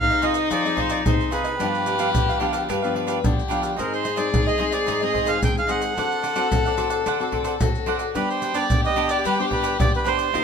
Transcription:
Already playing: C3 C4 D#4 G#4 F5
0.10 G#4 C5 D#5, pandeiro, maracas
0.22 C4 D#4 F4 G#4 C5 D#5, pandeiro, maracas
0.33 C5 D#5, pandeiro, maracas
0.50 F3 F4 G#4 C5 D5 D#5, pandeiro, maracas, surdo
0.65 C4 D#4 G#4 C5 D#5, pandeiro, maracas
0.76 F4 G#4 C5 D#5, pandeiro, surdo
0.89 F4 G#4 C5 D5 D#5, pandeiro, maracas
1.05 C3 C4 D#4 G#4 C5, pandeiro, maracas, surdo
1.21 pandeiro, maracas
1.31 C4 D#4 F4 G#4 B4 C5 D#5, pandeiro, maracas
1.44 G#4 C5 D#5, pandeiro, maracas
1.59 G2 F3 B3 D4 G4 B4 F5, pandeiro, maracas, surdo
1.75 pandeiro, maracas
1.86 D4 G4 B4 F5, pandeiro, maracas
1.98 F3 B3 D4 G4 B4 F5, pandeiro, maracas
2.14 D3, pandeiro, maracas, surdo
2.29 G4 B4 F5, pandeiro, maracas
2.40 F3 B3 D4 G4 B4 F5, pandeiro
2.52 G4 B4 F5, pandeiro, maracas
2.68 G2 D4 G4 B4 F5, pandeiro, maracas, surdo
2.82 F3 B3 D4 G4 B4 F5, pandeiro, maracas
2.94 D4 G4 B4 F5, pandeiro
3.07 D4 G4 B4 F5, pandeiro, maracas
3.24 D3 F3 B3 D4 G4, pandeiro, maracas, surdo
3.39 pandeiro, maracas
3.48 F3 B3 D4 G4 B4 F5, pandeiro, maracas
3.61 G4 B4 F5, pandeiro, maracas
3.76 G#2 G#3 C4 D#4 G#4 A#4 C5 D#5, pandeiro, maracas, surdo
3.94 C5, pandeiro, maracas
4.03 D#4 G#4 C5 D#5, pandeiro, maracas
4.16 G#3 C4 D#4 G#4 C5 D5 D#5, pandeiro, maracas
4.34 D#3, pandeiro, maracas, surdo
4.47 G#4 C5 D#5, pandeiro, maracas
4.58 G#3 C4 D#4 G#4 C5 D#5, pandeiro
4.71 G#4 C5 D5 D#5, pandeiro, maracas
4.86 G#2 D#4 G#4 C5 D#5, pandeiro, maracas, surdo
5.01 G#3 C4 D#4 G#4 C5 D#5, pandeiro, maracas
5.12 D#4 G#4 C5 D#5, pandeiro, surdo
5.25 D#4 G#4 C5 D#5 F5, pandeiro, maracas
5.42 D#3 G#3 C4 D#4 G5, pandeiro, maracas, surdo
5.58 F5, pandeiro, maracas
5.67 G#3 C4 D#4 G#4 C5 D#5 F#5, pandeiro, maracas
5.81 G#4 C5 D#5, pandeiro, maracas
5.97 D3 C4 D4 F#4 A4 C5 D5 F#5, pandeiro, maracas, surdo
6.12 pandeiro, maracas
6.22 D4 C5 D5 F#5, pandeiro, maracas
6.36 C4 D4 F#4 A4 C5 D5 F#5, pandeiro, maracas
6.52 A2, pandeiro, maracas, surdo
6.65 C5 D5 F#5, pandeiro, maracas
6.77 C4 D4 F#4 A4 C5 D5 F#5, pandeiro, maracas
6.90 C5 D5 F#5, pandeiro, maracas
7.06 D3 D4 C5 D5 F#5, pandeiro, maracas, surdo
7.20 C4 F#4 A4 C5 D5 F#5, pandeiro, maracas
7.32 D4 C5 D5 F#5, pandeiro, surdo
7.44 D4 C5 D5 F#5, pandeiro, maracas
7.60 A2 C4 F#4 A4, pandeiro, maracas, surdo
7.75 pandeiro, maracas
7.86 C4 D4 F#4 A4 C5 D5 F#5, pandeiro
7.99 C5 D5 F#5, pandeiro, maracas
8.14 G3 B3 D4 G4 B4 D5, pandeiro, maracas, surdo
8.30 C5, pandeiro, maracas
8.41 D4 G4 B4 D5, pandeiro, maracas
8.54 B3 D4 G4 B4 D5, pandeiro, maracas
8.70 D3, pandeiro, maracas, surdo
8.84 G4 B4 D5 D#5, pandeiro, maracas
8.96 B3 D4 G4 B4 D5, pandeiro
9.09 G4 B4 D5, pandeiro, maracas
9.24 G3 D4 G4 B4 D5, pandeiro, maracas, surdo
9.39 B3 D4 G4 B4 C5 D5, pandeiro, maracas
9.50 D4 G4 B4 D5, pandeiro, surdo
9.62 D4 G4 B4 D5, pandeiro, maracas
9.79 D3 B3 D4 G4 D5, pandeiro, maracas, surdo
9.94 B4, pandeiro, maracas
10.04 B3 D4 G4 B4 C5 D5, pandeiro, maracas
10.17 G4 B4 D5, pandeiro, maracas
10.33 C3 A#3 D#4 F4 G4 A#4 C5 D#5, pandeiro, maracas, surdo

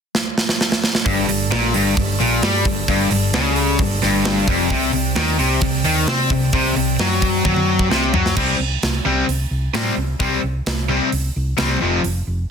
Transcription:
0.15 snare
0.38 snare
0.49 snare
0.61 snare
0.72 snare
0.84 snare
0.95 snare
1.05 G1 G2 G3 A4 D5, kick, open hi-hat
1.28 G1 G2, open hi-hat
1.51 A#1 A#2, snare, open hi-hat
1.74 G1 G2, open hi-hat
1.97 G1 G2, kick, open hi-hat
2.20 A#1 A#2, open hi-hat
2.42 G2 G3, snare, open hi-hat
2.65 G1 G2, kick, open hi-hat
2.88 G1 G2, kick, open hi-hat
3.11 G1 G2, open hi-hat
3.33 C#2 C#3, snare
3.56 open hi-hat
3.79 G1 G2, kick, open hi-hat
4.02 G1 G2, snare, open hi-hat
4.25 snare, open hi-hat
4.47 F1 F2, kick, open hi-hat
4.70 C2 C3 C4 D5 G5, kick, open hi-hat
4.93 C2 C3, open hi-hat
5.16 D#2 D#3, snare, open hi-hat
5.39 C2 C3, open hi-hat
5.61 C2 C3, kick, open hi-hat
5.84 D#2 D#3, open hi-hat
6.07 C3 C4, snare, open hi-hat
6.30 C2 C3, kick, open hi-hat
6.53 C2 C3, kick, open hi-hat
6.76 C2 C3, open hi-hat
6.99 F#2 F#3, snare, open hi-hat
7.22 kick, open hi-hat
7.45 F#2 F#3, kick, high tom
7.56 high tom
7.79 kick
7.90 C2 C3, snare
8.13 F#2 F#3, floor tom
8.26 snare
8.37 C2 C3 G3 C4, kick, crash
8.59 C2
8.82 C2, snare, open hi-hat
9.05 C2 C3 G3 C4
9.28 C2, open hi-hat
9.51 C2
9.74 A2 C3 G3 C4, snare, open hi-hat
9.97 C2
10.20 C2 C3 G3 C4, kick, open hi-hat
10.43 C2
10.66 C2, snare, open hi-hat
10.89 C3 G3 C4
11.12 C2, open hi-hat
11.36 C2
11.57 C2 C3 G3 C4, snare, open hi-hat
11.81 F1 F2 C3 F3
12.04 F1, open hi-hat
12.27 F1

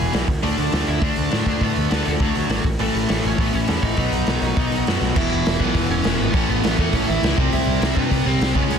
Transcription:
Already playing: E2 B2 E3 G#4 G#5
0.01 E1
0.12 B1 E2 B2 E3, snare, open hi-hat
0.28 D2, kick, open hi-hat
0.43 D2 D3 A3 D4 D5, open hi-hat
0.58 D2, open hi-hat
0.72 D2 D3 A3 D4, snare, open hi-hat
0.87 D2 E4 E5, open hi-hat
1.01 D2 D3 A3 D4 D5, kick, open hi-hat
1.16 D2, open hi-hat
1.31 A2 D3 A3 D4, snare, open hi-hat
1.46 D2 D4 D5, kick, open hi-hat
1.61 A2 D3 A3 B3 D4 B4, kick, open hi-hat
1.76 D2, open hi-hat
1.90 D2 D3 A3 D4, snare, open hi-hat
2.06 D2 A3 A4, open hi-hat
2.20 D2 D3 F#3 A3 D4 F#4, kick, open hi-hat
2.35 D2, open hi-hat
2.49 G#1 D3 A3 D4, snare, open hi-hat
2.64 A1, kick, open hi-hat
2.79 A1 A2 E3 A3 A4, open hi-hat
2.95 A1, open hi-hat
3.09 A1 A2 E3 A3, snare, open hi-hat
3.23 A1 C#4 C#5, open hi-hat
3.38 A1 A2 E3 A3 B3 B4, kick, open hi-hat
3.52 A1 C#4 C#5, open hi-hat
3.67 E2 A2 E3 A3, snare, open hi-hat
3.83 A1 D#4 D#5, kick, open hi-hat
3.97 B1 B2 F#3 B3, kick, open hi-hat
4.13 B1, open hi-hat
4.27 B1 B2 F#3 B3, snare, open hi-hat
4.42 B1, open hi-hat
4.57 B1 B2 F#3 B3, kick, open hi-hat
4.72 B1, open hi-hat
4.87 F#2 B2 F#3 B3, snare, open hi-hat
5.01 B1, snare
5.16 E1 E2 B2 E3 E4 E5, kick, crash
5.32 E1
5.46 E1, snare, open hi-hat
5.59 B1 E2 B2 E3 B3 B4, kick
5.74 E1 B3 B4, kick, open hi-hat
5.89 E1 C#4 C#5
6.04 E1 E2 B2 E3, snare, open hi-hat
6.19 G#1 B3 B4
6.33 A1 A2 E3 A3 C#4 C#5, kick, open hi-hat
6.49 A1 B3 B4
6.64 A1, snare, open hi-hat
6.78 E2 A2 E3 A3 A4, kick
6.93 A1 C#4 C#5, kick, open hi-hat
7.07 A1 E4 E5
7.22 C#2 A2 E3 A3, snare, open hi-hat
7.37 C2 C3 G3 C4, kick
7.52 C2 E4 E5, open hi-hat
7.67 C2
7.81 C2 C3 G3 C4, snare, open hi-hat
7.96 G2 B3 B4, kick
8.11 C2 B3 B4, kick, open hi-hat
8.26 C2 C3 G3 C4 C5
8.40 C2, snare, open hi-hat
8.55 C#2 C#3 G#3 B3 C#4 B4, kick
8.70 C#2 C#4 C#5, open hi-hat

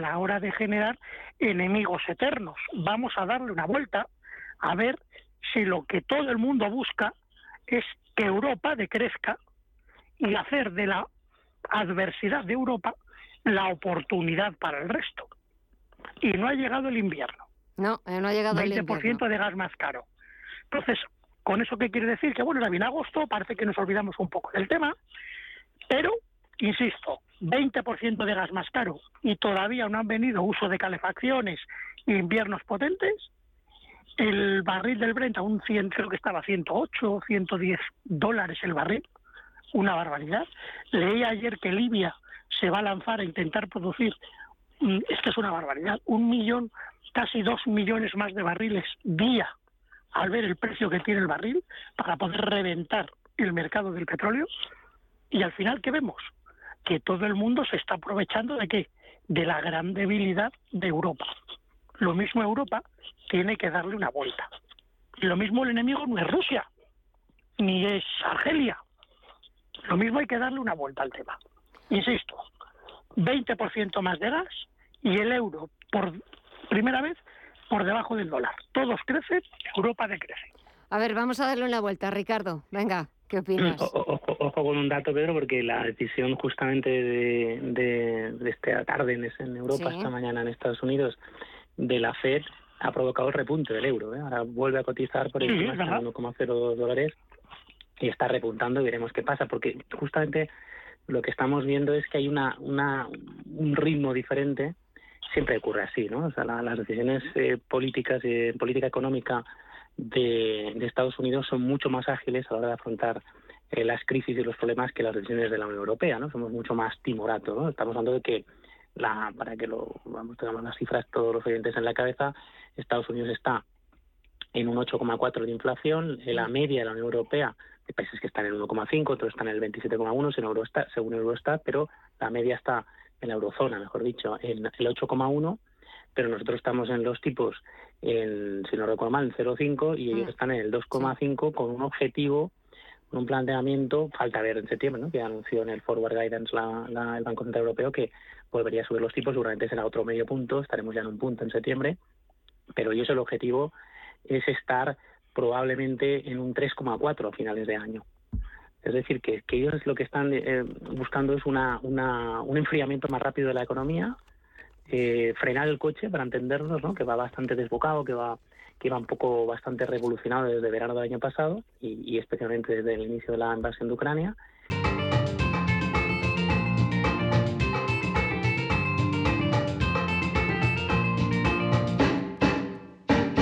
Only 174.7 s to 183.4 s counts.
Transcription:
Already playing: G1 G2
174.71 D4 A#4, closed hi-hat, shekere
174.84 G3 A4 C5, kick, cross-stick, closed hi-hat, low agogo, shekere
174.99 G1 D5
175.11 cross-stick, closed hi-hat, low conga, low agogo, shekere
175.26 E1, closed hi-hat, shekere
175.39 F1 F2 C5, kick, closed hi-hat, shekere
175.53 F2, cross-stick, low agogo
175.68 C4 A4, closed hi-hat, shekere
175.81 C5, closed hi-hat, high conga
175.93 F3 A4, kick, cross-stick, closed hi-hat, low agogo, shekere
176.09 A4, high conga
176.22 C5, closed hi-hat, low conga, shekere
176.37 F2 A#4, closed hi-hat, shekere
176.49 A#1 A#2 C5, kick, cross-stick, closed hi-hat, high conga, low agogo, shekere
176.66 C5
176.77 D4, closed hi-hat, high conga, shekere
176.91 A#4, closed hi-hat
177.04 F4 C5, kick, cross-stick, closed hi-hat, low agogo, shekere
177.20 A#1 D5, high conga
177.31 cross-stick, closed hi-hat, low conga, low agogo, shekere
177.46 G1, closed hi-hat, shekere
177.60 C2 C3 C5, kick, closed hi-hat, shekere
177.73 C3, cross-stick, low agogo
177.87 E4 A4, closed hi-hat, shekere
178.02 C5, closed hi-hat, high conga
178.14 E3 A4, kick, cross-stick, closed hi-hat, low agogo, shekere
178.31 G4, high conga
178.43 A4, closed hi-hat, shekere
178.57 C3 A#4, closed hi-hat, shekere
178.70 G1 G2 C5, kick, cross-stick, closed hi-hat, high conga, low agogo, shekere
178.85 C5
178.98 D4, closed hi-hat, high conga, shekere
179.12 A#4, closed hi-hat
179.25 A2 C5, kick, cross-stick, closed hi-hat, low agogo, shekere
179.39 G1 D5, high conga
179.52 G2, cross-stick, closed hi-hat, low conga, low agogo, shekere
179.67 E1, closed hi-hat, shekere
179.80 F1 F2 C5, kick, closed hi-hat, shekere
179.95 F2, cross-stick, low agogo
180.08 C4 A4, closed hi-hat
180.22 C5, closed hi-hat, high conga
180.35 F3 A4, kick, cross-stick, closed hi-hat, low agogo, shekere
180.49 G4, high conga
180.62 A4, closed hi-hat, low conga, shekere
180.77 F2 A#4, closed hi-hat, shekere
180.89 A#1 A#2 C5, kick, cross-stick, closed hi-hat, high conga, low agogo, shekere
181.04 C5
181.17 D4, closed hi-hat, high conga, shekere
181.31 A#4, closed hi-hat
181.45 F3 F4 C5, kick, cross-stick, closed hi-hat, low agogo, shekere
181.60 A#1 D5
181.72 cross-stick, closed hi-hat, low conga, low agogo, shekere
181.87 A#1, closed hi-hat, shekere
181.99 C2 E3 G3 C4 E4 G4 C5, kick, snare, high conga, low agogo, shekere
182.41 C2 E3 G3 C4 E4 G4 C5, kick, snare, high conga, low agogo, shekere
183.09 G1 G3 A#3 D4 G4 A#4 D5, kick, snare, high conga, low agogo, shekere
183.36 G1 G3 A#3 D4 A#4 D5, kick, snare, high conga, low agogo, shekere

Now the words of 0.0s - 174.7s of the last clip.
la hora de generar enemigos eternos. Vamos a darle una vuelta a ver si lo que todo el mundo busca es que Europa decrezca y hacer de la adversidad de Europa la oportunidad para el resto. Y no ha llegado el invierno. No, eh, no ha llegado el invierno. 20% de gas más caro. Entonces, ¿con eso qué quiere decir? Que bueno, era bien agosto, parece que nos olvidamos un poco del tema, pero, insisto, 20% de gas más caro y todavía no han venido uso de calefacciones e inviernos potentes, el barril del Brent a un 100, creo que estaba a 108 o 110 dólares el barril, una barbaridad. Leí ayer que Libia se va a lanzar a intentar producir, mm, es que es una barbaridad, un millón, casi dos millones más de barriles día al ver el precio que tiene el barril para poder reventar el mercado del petróleo. Y al final, ¿qué vemos? Que todo el mundo se está aprovechando de qué? De la gran debilidad de Europa. Lo mismo Europa tiene que darle una vuelta. Lo mismo el enemigo no es Rusia, ni es Argelia. Lo mismo hay que darle una vuelta al tema. Insisto, 20% más de gas y el euro por primera vez por debajo del dólar. Todos crecen, Europa decrece. A ver, vamos a darle una vuelta, Ricardo. Venga, ¿qué opinas? Ojo, con un dato, Pedro, porque la decisión justamente de, de, esta tarde en, Europa, esta mañana en Estados Unidos, de la Fed ha provocado el repunte del euro. ¿eh? Ahora vuelve a cotizar por encima de 1,02 dólares y está repuntando y veremos qué pasa, porque justamente lo que estamos viendo es que hay una, una un ritmo diferente. Siempre ocurre así, ¿no? O sea, las decisiones eh, políticas y eh, política económica de, de, Estados Unidos son mucho más ágiles a la hora de afrontar eh, las crisis y los problemas que las decisiones de la Unión Europea, ¿no? Somos mucho más timoratos, ¿no? Estamos hablando de que la, para que lo vamos tengamos las cifras todos los oyentes en la cabeza, Estados Unidos está en un 8,4 de inflación, en la media de la Unión Europea, de países que están en 1,5, otros están en el 27,1 según Eurostat, según Eurostat, pero la media está en la eurozona, mejor dicho, en el 8,1, pero nosotros estamos en los tipos, en, si no recuerdo mal, en 0,5 y ellos mm. están en el 2,5 con un objetivo un planteamiento, falta ver en septiembre, ¿no? que anunció en el Forward Guidance la, el Banco Central Europeo que volvería a subir los tipos, seguramente será otro medio punto, estaremos ya en un punto en septiembre, pero ellos el objetivo es estar probablemente en un 3,4 a finales de año. Es decir, que, que ellos lo que están eh, buscando es una, una, un enfriamiento más rápido de la economía, eh, frenar el coche, para entendernos, ¿no? que va bastante desbocado, que va que iba un poco bastante revolucionado desde verano del año pasado y, especialmente desde el inicio de la invasión de Ucrania.